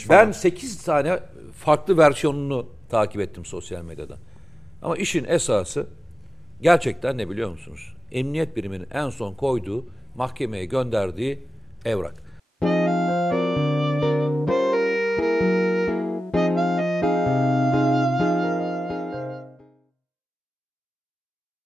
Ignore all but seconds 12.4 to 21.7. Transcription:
12.62 13.53 F3 medium
12.62 13.09 C4 medium
12.62 13.09 D#4 medium
12.62 13.09 G#4 medium
12.62 12.88 D#5 loud
12.87 13.33 F5 loud
13.08 13.74 C5 soft
13.32 13.98 C4 medium
13.32 13.98 F#4 medium
13.32 13.98 A#4 medium
13.32 14.25 D5 medium
13.56 14.46 D3 medium
14.02 14.44 C4 medium
14.02 14.45 F#4 medium
14.02 14.45 A#4 medium
14.47 15.38 G3 medium
14.47 14.94 C#4 medium
14.47 14.94 F4 medium
14.47 15.53 G4 soft
14.47 14.94 A#4 medium
14.47 14.76 C5 loud
14.74 15.19 A#4 loud
15.17 15.83 A#3 medium
15.17 15.84 E4 medium
15.17 15.84 G#4 medium
15.21 16.08 A#4 medium
15.40 16.31 F#3 medium
15.88 16.17 A#3 medium
15.88 16.17 E4 medium
15.88 16.17 G#4 medium
16.34 17.24 F3 medium
16.34 16.79 C4 medium
16.34 16.80 D#4 medium
16.34 16.80 G#4 medium
16.34 16.45 D#5 loud
16.57 16.82 F5 medium
16.80 17.02 D#5 medium
17.02 17.68 C4 medium
17.02 18.08 D#4 medium
17.02 17.68 D#4 medium
17.02 17.69 G#4 medium
17.02 19.54 F5 loud
17.26 18.16 C3 medium
17.72 18.03 C4 medium
17.72 18.03 D#4 medium
17.72 18.78 F4 medium
17.72 18.03 G#4 medium
18.19 19.10 F3 medium
18.19 18.85 C4 medium
18.19 18.85 D#4 medium
18.19 18.85 G#4 medium
18.43 19.48 A#4 medium
18.59 19.62 D#5 soft
18.89 19.55 C4 medium
18.89 19.55 D#4 medium
18.89 19.55 G#4 medium
19.12 20.03 C3 medium
19.12 20.18 C5 medium
19.59 19.88 C4 soft
19.59 19.88 D#4 medium
19.59 19.89 G#4 medium

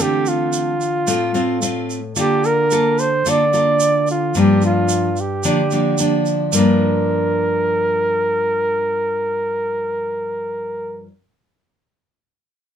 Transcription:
0.00 1.05 D3 medium
0.00 0.72 A3 medium
0.00 0.72 C4 medium
0.00 0.72 F4 medium
0.00 0.30 G4 medium
0.26 1.91 F4 medium
0.26 shaker soft
0.53 shaker medium
0.81 shaker soft
1.07 2.14 A2 medium
1.07 1.30 A3 medium
1.07 1.30 C4 medium
1.07 1.31 F4 medium
1.07 shaker medium
1.34 1.57 A3 medium
1.34 1.58 C4 medium
1.34 1.58 F4 medium
1.34 shaker soft
1.62 1.99 A3 soft
1.62 1.99 C4 soft
1.62 1.99 F4 medium
1.62 shaker medium
1.90 shaker soft
2.16 3.23 D3 medium
2.16 2.67 A#3 medium
2.16 2.67 F4 medium
2.16 2.47 G4 loud
2.16 2.67 A4 medium
2.16 shaker medium
2.44 3.01 A#4 loud
2.44 shaker soft
2.71 3.07 A#3 medium
2.71 3.07 F4 medium
2.71 3.07 A4 medium
2.71 shaker medium
2.98 3.31 C5 medium
2.98 shaker soft
3.26 4.32 D3 medium
3.26 3.42 A#3 medium
3.26 3.42 F4 medium
3.26 3.43 A4 medium
3.26 4.09 D5 medium
3.26 shaker medium
3.53 4.31 A#3 medium
3.53 4.31 F4 soft
3.53 4.31 A4 medium
3.53 shaker soft
3.80 shaker medium
4.07 4.40 F4 medium
4.07 shaker soft
4.34 5.42 G2 medium
4.34 5.09 F3 medium
4.34 5.09 A#3 medium
4.34 5.09 D4 medium
4.34 shaker medium
4.39 4.64 G4 medium
4.62 5.22 F4 medium
4.62 shaker soft
4.89 shaker medium
5.17 6.28 G4 medium
5.17 shaker soft
5.43 6.51 D3 medium
5.43 5.60 F3 medium
5.43 5.61 A#3 medium
5.43 5.61 D4 medium
5.43 shaker medium
5.71 5.95 F3 medium
5.71 5.95 A#3 soft
5.71 5.95 D4 medium
5.71 shaker soft
5.98 6.51 F3 soft
5.98 6.51 A#3 soft
5.98 6.52 D4 medium
5.98 shaker medium
6.26 shaker soft
6.52 11.06 G2 medium
6.52 11.07 F3 medium
6.52 11.10 A#3 medium
6.52 11.04 A#4 medium
6.52 shaker medium
6.57 11.11 D4 medium

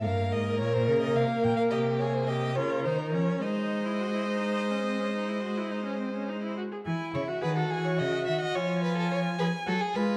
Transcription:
0.04 0.34 G2 medium
0.04 2.53 A#3 medium
0.04 1.69 A#4 loud
0.04 0.34 F5 medium
0.33 0.62 G#2 medium
0.33 0.60 D#5 medium
0.60 0.90 A#2 medium
0.60 0.75 C#5 medium
0.73 0.87 C5 medium
0.88 1.15 C#3 medium
0.88 1.01 A#4 medium
1.02 1.17 D#5 medium
1.16 1.24 C3 medium
1.16 1.45 F5 medium
1.44 1.52 A#2 medium
1.44 1.56 G5 loud
1.57 1.63 F5 medium
1.70 2.58 C3 medium
1.70 2.02 G4 medium
1.70 1.78 D#5 medium
1.99 2.30 G#4 medium
1.99 2.15 C#5 medium
2.14 2.29 C5 medium
2.27 2.59 G4 medium
2.27 2.57 D#5 medium
2.56 2.86 C#3 medium
2.56 2.87 F4 medium
2.56 3.42 A#4 medium
2.56 2.84 C#5 medium
2.85 3.15 D#3 medium
2.85 3.16 D#4 medium
2.85 3.00 C5 medium
2.99 3.12 A#4 medium
3.13 3.41 F3 medium
3.13 3.44 C#4 medium
3.13 3.43 C#5 medium
3.42 6.53 G#3 medium
3.42 3.87 D#4 medium
3.42 6.53 C5 medium
3.42 6.57 D#5 medium
3.86 4.02 E4 medium
4.00 4.14 F#4 medium
4.14 4.28 E4 medium
4.28 4.73 D#4 medium
4.71 4.85 C#4 medium
4.85 5.01 C4 medium
5.00 5.14 C#4 medium
5.14 5.30 D#4 medium
5.29 5.42 E4 medium
5.43 5.59 F#4 medium
5.57 5.73 E4 medium
5.71 5.85 D#4 medium
5.86 5.99 C#4 medium
6.00 6.14 C4 medium
6.15 6.30 C#4 medium
6.29 6.42 D#4 medium
6.42 6.57 E4 medium
6.57 6.63 F#4 medium
6.72 6.77 G#4 medium
6.86 6.94 E3 medium
6.86 7.30 E4 medium
6.86 7.12 G#5 medium
7.14 7.22 C#3 medium
7.14 7.23 C#5 medium
7.14 7.44 E5 medium
7.28 7.43 F#4 medium
7.42 7.70 D#3 medium
7.42 7.58 G#4 medium
7.42 7.56 B4 medium
7.42 7.70 F#5 medium
7.56 8.57 F#4 medium
7.56 7.72 A4 medium
7.71 8.01 E3 medium
7.71 7.87 G#4 medium
7.71 7.98 G#5 medium
7.85 8.00 C#5 medium
7.99 8.27 C#3 medium
7.99 8.26 D#5 medium
7.99 8.29 E5 medium
8.26 8.36 D#3 medium
8.26 8.41 E5 medium
8.26 8.58 F#5 medium
8.41 8.57 D#5 loud
8.55 9.37 F3 medium
8.55 9.38 F4 medium
8.55 8.83 C#5 loud
8.55 10.17 G#5 medium
8.84 8.96 B4 medium
8.97 9.10 A4 medium
9.11 9.19 C#5 loud
9.39 9.47 F3 medium
9.39 9.47 G#4 medium
9.39 9.47 B4 loud
9.67 9.75 F#3 medium
9.67 9.75 F#4 medium
9.67 9.82 A4 medium
9.81 9.97 G#4 medium
9.95 10.17 G#3 medium
9.95 10.17 F4 medium
9.95 10.17 B4 medium

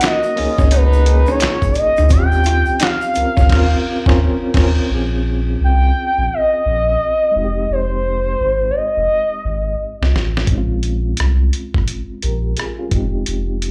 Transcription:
0.00 0.29 D#3 medium
0.00 0.25 A#3 loud
0.00 0.29 B3 medium
0.00 0.25 C#4 loud
0.00 0.26 D#4 loud
0.00 0.17 D#4 medium
0.00 0.26 F#4 loud
0.00 0.29 F#4 medium
0.00 finger snap medium
0.00 snare loud
0.00 clap medium
0.00 closed hi-hat medium
0.00 shaker medium
0.06 0.76 D#5 medium
0.23 shaker soft
0.36 0.47 C#2 soft
0.36 0.64 F3 medium
0.36 0.98 A#3 medium
0.36 0.64 C#4 medium
0.36 0.99 C#4 medium
0.36 0.99 D#4 medium
0.36 0.64 F4 medium
0.36 1.00 G#4 medium
0.36 muted hollow-body jazz guitar stroke soft
0.36 open hi-hat soft
0.58 1.24 C#2 medium
0.58 0.67 C#4 medium
0.58 kick medium
0.58 snare soft
0.58 shaker soft
0.71 1.58 B2 medium
0.71 1.58 B3 medium
0.71 0.86 C#4 medium
0.71 1.58 D#4 medium
0.71 1.32 B4 medium
0.71 closed hi-hat loud
0.71 shaker medium
0.93 shaker soft
1.06 1.99 A#3 medium
1.06 2.00 C#4 medium
1.06 2.00 D#4 medium
1.06 2.01 G#4 medium
1.06 muted hollow-body jazz guitar stroke soft
1.06 closed hi-hat medium
1.26 1.37 C#4 medium
1.26 shaker soft
1.30 1.74 C#5 medium
1.40 1.51 B1 soft
1.40 1.56 F4 medium
1.40 finger snap medium
1.40 snare loud
1.40 clap medium
1.40 closed hi-hat medium
1.40 shaker medium
1.62 1.75 B1 medium
1.62 kick medium
1.62 shaker soft
1.72 1.79 D5 medium
1.72 muted hollow-body jazz guitar stroke soft
1.72 closed hi-hat medium
1.72 shaker soft
1.78 2.11 D#5 loud
1.97 2.10 D2 medium
1.97 2.07 D#4 medium
1.97 shaker soft
2.09 2.64 D#2 loud
2.09 3.03 C4 medium
2.09 3.04 C#4 medium
2.09 3.05 F4 medium
2.09 2.19 F#4 medium
2.09 2.84 G5 loud
2.09 kick loud
2.09 closed hi-hat medium
2.09 shaker medium
2.19 3.08 G4 loud
2.32 shaker soft
2.44 2.61 F4 medium
2.44 closed hi-hat medium
2.44 shaker soft
2.66 2.74 C#2 soft
2.66 shaker soft
2.80 2.95 D#4 medium
2.80 4.21 F5 medium
2.80 finger snap medium
2.80 snare loud
2.80 clap medium
2.80 closed hi-hat medium
2.80 shaker medium
3.01 shaker soft
3.14 3.25 C#2 soft
3.14 3.48 C4 medium
3.14 3.49 C#4 medium
3.14 3.50 F4 medium
3.14 3.51 A#4 medium
3.14 muted hollow-body jazz guitar stroke soft
3.14 closed hi-hat medium
3.14 shaker medium
3.37 3.49 C#2 loud
3.37 3.46 C#4 medium
3.37 kick medium
3.37 snare soft
3.37 shaker soft
3.49 3.76 D#2 loud
3.49 3.75 C4 medium
3.49 3.76 C#4 medium
3.49 3.76 F4 loud
3.49 3.77 A#4 medium
3.49 kick loud
3.49 snare loud
3.49 crash medium
4.06 4.29 D#2 loud
4.06 4.29 C4 loud
4.06 4.29 C#4 loud
4.06 4.30 F4 loud
4.06 4.30 A#4 medium
4.06 kick loud
4.06 snare loud
4.54 4.80 D#2 loud
4.54 4.79 C4 medium
4.54 4.80 C#4 medium
4.54 4.81 F4 medium
4.54 4.81 A#4 medium
4.54 kick loud
4.54 snare medium
4.54 crash medium
4.88 5.56 A#1 loud
4.88 7.29 C4 medium
4.88 7.30 C#4 medium
4.92 7.31 F4 medium
4.92 7.32 G#4 medium
5.61 5.91 C2 medium
5.61 6.35 G5 medium
6.18 6.29 A#1 medium
6.34 7.71 D#5 medium
6.66 6.96 A#1 medium
7.31 10.08 G#3 medium
7.31 10.09 C4 medium
7.36 7.66 F1 medium
7.36 10.10 D#4 medium
7.36 7.44 F#4 medium
7.44 10.14 G4 medium
7.70 8.35 F1 loud
7.70 8.72 C5 medium
8.41 8.71 G#1 medium
8.71 8.77 D5 medium
8.76 10.14 D#5 medium
8.97 9.08 F1 medium
9.45 9.76 G#1 medium
10.02 10.13 C2 medium
10.02 snare medium
10.15 10.45 A1 medium
10.15 snare medium
10.37 snare medium
10.45 12.86 G#3 medium
10.45 12.18 C4 medium
10.45 kick medium
10.45 closed hi-hat medium
10.49 11.14 A#1 loud
10.49 12.19 C#4 medium
10.49 10.57 D#4 medium
10.57 12.24 F4 medium
10.83 closed hi-hat medium
11.17 11.50 C2 medium
11.17 cross-stick medium
11.17 closed hi-hat medium
11.53 closed hi-hat medium
11.74 11.87 A#1 medium
11.74 kick medium
11.74 cross-stick soft
11.88 closed hi-hat medium
12.22 12.54 A#1 medium
12.22 12.56 G4 soft
12.22 12.56 A#4 soft
12.22 closed hi-hat medium
12.57 12.78 F4 soft
12.57 12.78 G#4 medium
12.57 cross-stick medium
12.57 closed hi-hat medium
12.79 13.12 C#4 soft
12.79 13.12 F4 medium
12.89 13.24 F1 medium
12.89 13.71 G#3 medium
12.89 13.71 C4 medium
12.89 kick medium
12.89 closed hi-hat medium
12.93 13.71 D#4 medium
12.93 13.71 G4 medium
13.26 13.71 F1 medium
13.26 closed hi-hat medium
13.62 closed hi-hat medium

